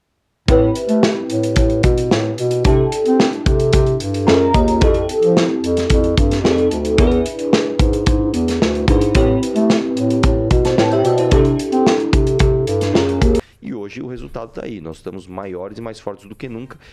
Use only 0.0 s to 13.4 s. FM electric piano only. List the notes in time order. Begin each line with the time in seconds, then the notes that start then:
0.49 C4 E4 G4 B4
2.65 D4 E4 G4 A4
4.27 C#4 F4 G#4 A4 A#5
4.34 A#4
4.55 D#5
4.81 C4 E4 G4 A4
6.44 C4 D#4 G4 G#4
6.52 A4
6.98 D4 E4 G#4 A#4
7.07 B4
8.88 D4 E4 G#4 B4
9.14 C4 E4 G4 B4
10.65 C5 A5
10.79 B4 G5
10.93 G4 E5
11.05 D5
11.19 E4 C5
11.31 D4 E4 G4 A4
12.93 C#4 F4 G#4 A#4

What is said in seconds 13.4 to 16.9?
E hoje o resultado está aí. Nós estamos maiores e mais fortes do que nunca.